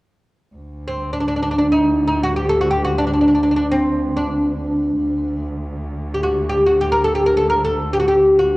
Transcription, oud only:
0.88 1.13 C4 medium
1.13 1.19 D4 medium
1.21 1.27 D4 soft
1.28 1.35 D4 medium
1.36 1.41 D4 soft
1.43 1.50 D4 medium
1.51 1.57 D4 soft
1.58 1.66 D4 medium
1.72 2.06 D#4 medium
2.08 2.23 D#4 medium
2.24 2.36 F#4 medium
2.36 2.49 G4 medium
2.49 2.61 A4 medium
2.61 2.70 F#4 medium
2.71 2.84 G4 medium
2.85 2.98 F#4 medium
2.98 3.06 D4 medium
3.07 3.12 D4 soft
3.14 3.20 D4 soft
3.21 3.27 D4 soft
3.28 3.33 D4 soft
3.35 3.42 D4 soft
3.43 3.50 D4 soft
3.51 3.55 D4 soft
3.56 3.65 D4 medium
3.72 4.18 C4 medium
4.17 5.48 D4 medium
6.14 6.21 G4 soft
6.23 6.49 F#4 medium
6.49 6.65 G4 medium
6.66 6.78 F#4 medium
6.81 6.91 G4 medium
6.92 7.03 A#4 medium
7.04 7.15 A4 medium
7.15 7.26 G4 medium
7.26 7.36 A#4 medium
7.37 7.49 A4 medium
7.50 7.64 A#4 medium
7.65 7.92 A4 medium
7.93 8.00 G4 medium
8.00 8.07 F#4 medium
8.08 8.38 G4 medium
8.39 8.57 F#4 medium

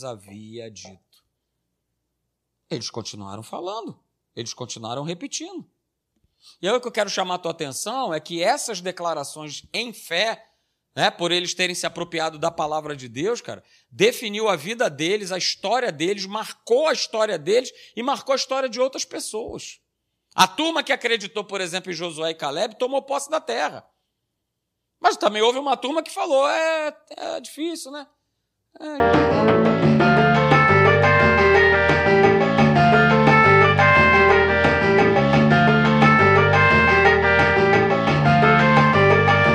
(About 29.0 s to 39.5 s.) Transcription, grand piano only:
29.00 29.25 A#3 medium
29.00 29.26 A#4 medium
29.00 29.25 D5 medium
29.31 29.59 C#4 medium
29.31 29.59 C#5 medium
29.31 29.60 E5 medium
29.66 29.94 C#4 medium
29.66 29.94 C#5 medium
29.66 29.94 E5 medium
30.00 30.14 F3 medium
30.00 30.14 F4 medium
30.00 30.14 F5 medium
30.18 30.31 F3 medium
30.18 30.32 F4 medium
30.18 30.32 F5 medium
30.35 30.63 A3 medium
30.35 30.63 A4 medium
30.35 30.64 C5 medium
30.69 30.83 G3 medium
30.69 30.83 G4 medium
30.69 30.83 G5 medium
30.86 31.00 A#3 medium
30.86 31.00 A#4 medium
30.86 31.01 D5 medium
31.04 31.32 A#3 medium
31.04 31.32 A#4 medium
31.04 31.32 D5 medium
31.38 31.66 G3 medium
31.38 31.66 G4 medium
31.38 31.66 G5 loud
31.72 32.00 A#3 medium
31.72 32.00 A#4 medium
31.72 32.01 D5 medium
32.06 32.34 G3 medium
32.06 32.34 G4 loud
32.06 32.34 G5 medium
32.40 32.69 C#4 medium
32.40 32.69 C#5 medium
32.40 32.69 E5 medium
32.75 32.89 F3 medium
32.75 32.89 F4 loud
32.75 32.90 F5 loud
32.93 33.07 F3 medium
32.93 33.07 F4 loud
32.93 33.07 F5 medium
33.10 33.38 A3 medium
33.10 33.38 A4 medium
33.10 33.38 C5 medium
33.44 33.58 G3 medium
33.44 33.58 G4 medium
33.44 33.59 G5 medium
33.61 33.75 A#3 medium
33.61 33.75 A#4 medium
33.61 33.75 D5 medium
33.79 34.07 A#3 medium
33.79 34.07 A#4 medium
33.79 34.07 D5 medium
34.14 34.41 G3 loud
34.14 34.41 G4 medium
34.14 34.42 G5 medium
34.48 34.76 A#3 medium
34.48 34.76 A#4 medium
34.48 34.76 D5 medium
34.81 35.09 G3 medium
34.81 35.10 G4 medium
34.81 35.10 G5 medium
35.15 35.44 C#4 medium
35.15 35.44 C#5 medium
35.15 35.44 E5 medium
35.50 35.64 F3 loud
35.50 35.65 F4 medium
35.50 35.65 F5 medium
35.67 35.81 F3 medium
35.67 35.82 F4 medium
35.67 35.82 F5 medium
35.84 36.12 A3 medium
35.84 36.13 A4 medium
35.84 36.13 C5 medium
36.19 36.33 G3 medium
36.19 36.33 G4 medium
36.19 36.33 G5 medium
36.37 36.51 A#3 medium
36.37 36.51 A#4 medium
36.37 36.51 D5 medium
36.53 36.81 A#3 medium
36.53 36.82 A#4 medium
36.53 36.82 D5 medium
36.88 37.16 G3 medium
36.88 37.17 G4 medium
36.88 37.17 G5 medium
37.22 37.51 A#3 medium
37.22 37.50 A#4 medium
37.22 37.51 D5 medium
37.56 37.84 G3 medium
37.56 37.85 G4 medium
37.56 37.85 G5 medium
37.90 38.19 C#4 medium
37.90 38.19 C#5 medium
37.90 38.19 E5 medium
38.24 38.39 F3 medium
38.24 38.39 F4 medium
38.24 38.39 F5 loud
38.42 38.56 F3 medium
38.42 38.57 F4 medium
38.42 38.57 F5 medium
38.59 38.88 A3 medium
38.59 38.88 A4 medium
38.59 38.88 C5 medium
38.93 39.07 G3 medium
38.93 39.07 G4 medium
38.93 39.08 G5 medium
39.10 39.25 A#3 medium
39.10 39.25 A#4 medium
39.10 39.25 D5 medium
39.28 39.54 A#3 medium
39.28 39.54 A#4 medium
39.28 39.54 D5 medium

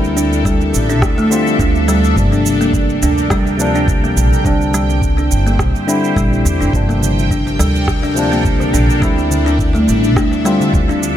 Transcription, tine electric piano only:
0.00 1.27 D3 medium
0.00 1.27 G3 medium
0.00 1.28 C4 medium
0.00 1.29 E4 medium
1.30 1.39 D3 medium
1.30 1.39 G3 medium
1.30 1.39 C4 medium
1.30 1.40 F4 medium
2.15 3.56 C3 medium
2.15 3.56 F3 medium
2.15 3.57 A#3 medium
2.19 3.58 D4 medium
3.57 4.41 C3 medium
3.57 4.42 F3 medium
3.57 4.42 A#3 medium
3.61 4.43 D4 loud
4.43 5.84 D3 medium
4.43 5.85 G3 medium
4.43 5.85 C4 medium
4.43 5.86 D4 loud
5.87 5.96 D3 medium
5.87 5.96 G3 medium
5.87 5.96 C4 medium
5.87 5.97 E4 medium
6.72 8.13 C3 medium
6.72 8.13 F3 medium
6.72 8.14 A#3 medium
6.76 8.15 D4 medium
8.15 8.98 C3 medium
8.15 8.99 F3 medium
8.15 9.00 A#3 medium
8.19 9.00 D4 loud
9.00 10.41 D3 medium
9.00 10.42 G3 medium
9.00 10.42 C4 medium
9.05 10.43 E4 medium
10.44 10.53 D3 medium
10.44 10.53 G3 medium
10.44 10.54 C4 medium
10.44 10.54 F4 medium

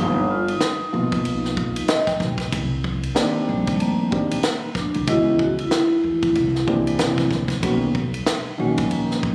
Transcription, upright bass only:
0.00 0.52 G1 loud
0.94 1.72 B1 medium
2.20 2.47 B1 loud
2.53 3.07 C2 loud
3.49 4.27 A#1 medium
4.95 5.06 C2 medium
5.08 5.62 C#2 loud
6.04 6.31 E2 medium
6.36 6.63 C2 loud
6.68 6.95 C2 medium
7.00 7.27 C3 loud
7.31 7.58 C2 medium
7.63 8.17 B1 loud
8.60 9.34 A#1 medium

